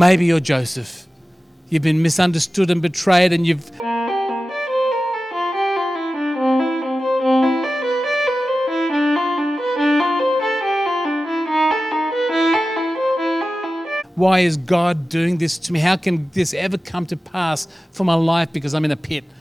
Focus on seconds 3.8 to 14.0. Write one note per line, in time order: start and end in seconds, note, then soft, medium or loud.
3.83 4.06 A#3 medium
4.07 4.28 G4 medium
4.29 4.50 A#3 medium
4.51 4.71 D5 medium
4.70 4.91 C5 medium
4.91 5.13 A#4 medium
5.13 5.34 A4 medium
5.33 5.54 F4 medium
5.55 5.75 G4 medium
5.76 5.97 F4 medium
5.95 6.17 E4 medium
6.16 6.37 D4 medium
6.37 6.58 C4 medium
6.59 6.80 E4 medium
6.82 7.02 C4 medium
7.02 7.22 C5 medium
7.22 7.42 C4 loud
7.43 7.64 E4 medium
7.63 7.84 D5 medium
7.84 8.05 B4 medium
8.06 8.26 D5 medium
8.27 8.49 B4 medium
8.48 8.70 C5 medium
8.70 8.92 E4 medium
8.92 9.14 D4 loud
9.15 9.37 F4 medium
9.38 9.59 D4 medium
9.60 9.80 B4 medium
9.79 10.00 D4 loud
10.00 10.21 F4 medium
10.19 10.42 C5 medium
10.42 10.63 A4 loud
10.63 10.84 G4 medium
10.86 11.06 F4 medium
11.05 11.26 D4 medium
11.27 11.47 E4 medium
11.48 11.69 D#4 loud
11.71 11.91 A4 medium
11.91 12.12 D#4 medium
12.13 12.33 B4 medium
12.32 12.53 E4 loud
12.53 12.75 A4 medium
12.76 12.97 E4 medium
12.98 13.18 C5 medium
13.19 13.40 E4 medium
13.41 13.63 G#4 medium
13.63 13.85 E4 medium
13.87 14.03 D5 medium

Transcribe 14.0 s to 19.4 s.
why is God doing this to me? How can this ever come to pass for my life because I'm in a pit?